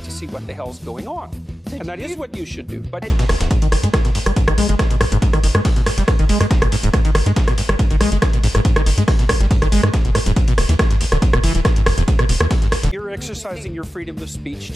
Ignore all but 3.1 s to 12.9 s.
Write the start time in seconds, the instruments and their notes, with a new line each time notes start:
3.19 acid bass B2, snare, closed hi-hat, ride
3.29 analog synth bass G1, acid bass D2, cross-stick, snare, open hi-hat, ride
3.41 analog synth bass D1, acid bass E2, snare, closed hi-hat, ride
3.51 acid bass G#2, kick, closed hi-hat, ride
3.62 acid bass D#3, closed hi-hat, ride
3.72 analog synth bass G#1, acid bass D#3, cross-stick, open hi-hat, ride
3.83 analog synth bass G#2, acid bass G#3, closed hi-hat, ride
3.94 acid bass D#3, kick, cross-stick, snare, closed hi-hat, ride
4.05 acid bass B2, snare, closed hi-hat
4.15 acid bass G2, open hi-hat, ride
4.26 analog synth bass G#1, acid bass G3, cross-stick, closed hi-hat
4.36 acid bass G#2, kick, closed hi-hat, ride
4.48 analog synth bass G#1, acid bass D#3, cross-stick, closed hi-hat
4.58 analog synth bass B1, acid bass G#3, open hi-hat, ride
4.69 analog synth bass G#1, acid bass G#3, closed hi-hat
4.79 acid bass D#3, kick, cross-stick, snare, closed hi-hat, ride
4.91 acid bass B2, closed hi-hat
5.01 analog synth bass B1, acid bass G#2, cross-stick, open hi-hat, ride
5.12 analog synth bass G#1, acid bass G#2, closed hi-hat
5.22 acid bass G#2, kick, closed hi-hat, ride
5.33 acid bass D#3, cross-stick, closed hi-hat
5.44 analog synth bass G#1, acid bass D#3, open hi-hat, ride
5.55 analog synth bass G#2, acid bass G#3, cross-stick, closed hi-hat
5.65 acid bass D#3, kick, snare, closed hi-hat, open hi-hat
5.76 acid bass B2, snare, closed hi-hat
5.86 acid bass G2, cross-stick, open hi-hat, ride
5.98 analog synth bass G#1, acid bass G3, snare, closed hi-hat
6.08 acid bass G#2, kick, cross-stick, closed hi-hat, ride
6.19 analog synth bass G#1, acid bass D#3, closed hi-hat
6.29 analog synth bass G#1, acid bass G#3, open hi-hat, ride
6.41 analog synth bass G#2, acid bass G#3, cross-stick, closed hi-hat, ride
6.51 acid bass D#3, kick, snare, closed hi-hat, ride
6.62 analog synth bass G#1, acid bass B2, cross-stick, closed hi-hat
6.72 acid bass G#2, open hi-hat, ride
6.83 analog synth bass D#1, acid bass G#2, closed hi-hat
6.94 acid bass G#2, kick, cross-stick, closed hi-hat, ride
7.05 acid bass D#3, closed hi-hat, ride
7.15 analog synth bass G#1, acid bass D#3, cross-stick, open hi-hat, ride
7.26 analog synth bass G#2, acid bass G#3, closed hi-hat, ride
7.36 acid bass D#3, kick, snare, closed hi-hat, ride
7.48 acid bass B2, cross-stick, snare, closed hi-hat
7.58 acid bass G2, open hi-hat, ride
7.69 analog synth bass G#1, acid bass G3, cross-stick, closed hi-hat
7.79 acid bass G#2, kick, closed hi-hat, ride
7.91 analog synth bass G#1, acid bass D#3, closed hi-hat
8.01 analog synth bass B1, acid bass G#3, cross-stick, open hi-hat, ride
8.12 analog synth bass G#1, acid bass G#3, closed hi-hat
8.22 acid bass D#3, kick, cross-stick, snare, closed hi-hat, ride
8.33 acid bass B2, closed hi-hat
8.44 analog synth bass B1, acid bass G#2, open hi-hat, ride
8.55 analog synth bass G#1, acid bass G#2, cross-stick, closed hi-hat
8.65 acid bass G#2, kick, closed hi-hat, ride
8.76 acid bass D#3, cross-stick, closed hi-hat
8.86 analog synth bass G#1, acid bass D#3, open hi-hat, ride
8.98 analog synth bass G#2, acid bass G#3, closed hi-hat
9.08 acid bass D#3, kick, cross-stick, snare, closed hi-hat, open hi-hat
9.19 acid bass B2, snare, closed hi-hat
9.29 acid bass G2, kick, cross-stick, open hi-hat, ride
9.41 analog synth bass G#1, acid bass G3, snare, closed hi-hat
9.51 acid bass G#2, kick, closed hi-hat, ride
9.62 analog synth bass G#1, acid bass D#3, cross-stick, closed hi-hat
9.72 analog synth bass G#1, acid bass G#3, open hi-hat, ride
9.83 analog synth bass G#2, cross-stick, closed hi-hat, ride
9.94 acid bass D#3, kick, snare, closed hi-hat, ride
10.05 analog synth bass G#1, acid bass B2, closed hi-hat
10.15 acid bass G#2, cross-stick, open hi-hat, ride
10.26 analog synth bass D#1, acid bass G#2, closed hi-hat
10.36 acid bass E2, kick, closed hi-hat, ride
10.48 acid bass B2, closed hi-hat, ride
10.58 analog synth bass E1, acid bass B2, cross-stick, open hi-hat, ride
10.69 analog synth bass E2, acid bass E3, closed hi-hat, ride
10.79 acid bass B2, kick, cross-stick, snare, closed hi-hat, ride
10.91 acid bass G2, snare, closed hi-hat
11.01 acid bass D2, open hi-hat, ride
11.12 analog synth bass E1, acid bass D3, cross-stick, closed hi-hat
11.22 acid bass E2, kick, closed hi-hat, ride
11.33 analog synth bass E1, acid bass B2, cross-stick, closed hi-hat
11.44 analog synth bass G1, acid bass E3, open hi-hat, ride
11.55 analog synth bass E1, acid bass E3, closed hi-hat
11.65 acid bass B2, kick, cross-stick, snare, closed hi-hat, ride
11.76 acid bass G2, closed hi-hat
11.86 analog synth bass G1, acid bass E2, cross-stick, open hi-hat, ride
11.98 analog synth bass E1, acid bass E2, closed hi-hat
12.08 acid bass E2, kick, closed hi-hat, ride
12.19 acid bass B2, cross-stick, closed hi-hat
12.29 analog synth bass E1, acid bass B2, open hi-hat, ride
12.41 analog synth bass E2, acid bass E3, cross-stick, closed hi-hat
12.51 acid bass B2, kick, snare, closed hi-hat, open hi-hat
12.62 acid bass G2, snare, closed hi-hat
12.72 acid bass D2, cross-stick, open hi-hat, ride
12.83 analog synth bass E1, acid bass D3, snare, closed hi-hat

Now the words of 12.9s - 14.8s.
you're exercising your freedom of speech